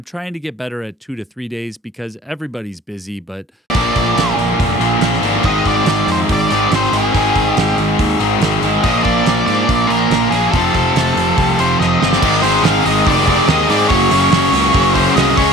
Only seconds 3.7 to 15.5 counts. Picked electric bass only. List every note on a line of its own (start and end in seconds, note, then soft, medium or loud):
3.75 3.90 A#1 medium
3.96 4.11 A#1 medium
4.16 4.32 A#1 medium
4.37 4.53 A#1 medium
4.60 4.75 F1 medium
4.80 4.96 A#1 medium
5.01 5.16 A#1 medium
5.21 5.37 G#1 medium
5.44 5.60 G#1 medium
5.66 5.81 G#1 medium
5.85 6.01 G#1 medium
6.07 6.23 F2 medium
6.30 6.45 G#1 medium
6.51 6.66 G#1 medium
6.71 6.87 G#1 medium
6.93 7.08 G#1 medium
7.15 7.30 G#1 medium
7.36 7.51 G#1 medium
7.57 7.72 G#1 medium
7.78 7.93 G#1 medium
7.99 8.14 D#2 medium
8.20 8.35 G#1 medium
8.41 8.56 G#1 medium
8.62 8.77 G#1 medium
8.84 8.99 A#1 medium
9.05 9.20 A#1 medium
9.26 9.41 A#1 medium
9.47 9.63 G#2 medium
9.69 9.84 A#1 medium
9.89 10.04 A#1 medium
10.10 10.26 A#1 medium
10.31 10.47 A#1 medium
10.53 10.69 F1 medium
10.75 10.90 F1 medium
10.95 11.10 F1 medium
11.16 11.31 F1 medium
11.38 11.53 C2 medium
11.59 11.74 F1 medium
11.80 11.95 F1 medium
12.02 12.17 G1 medium
12.23 12.39 G#1 loud
12.42 12.59 G#1 medium
12.63 12.80 G#1 medium
12.85 13.02 G#1 medium
13.07 13.39 F1 loud
13.48 13.64 D#2 loud
13.69 13.85 G#2 medium
13.90 14.07 F#1 medium
14.11 14.28 F#1 medium
14.31 14.48 F#1 medium
14.52 14.69 C#2 medium
14.74 15.07 F#1 medium
15.16 15.33 C2 loud
15.38 15.52 C#2 loud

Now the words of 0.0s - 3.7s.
trying to get better at two to three days because everybody's busy. But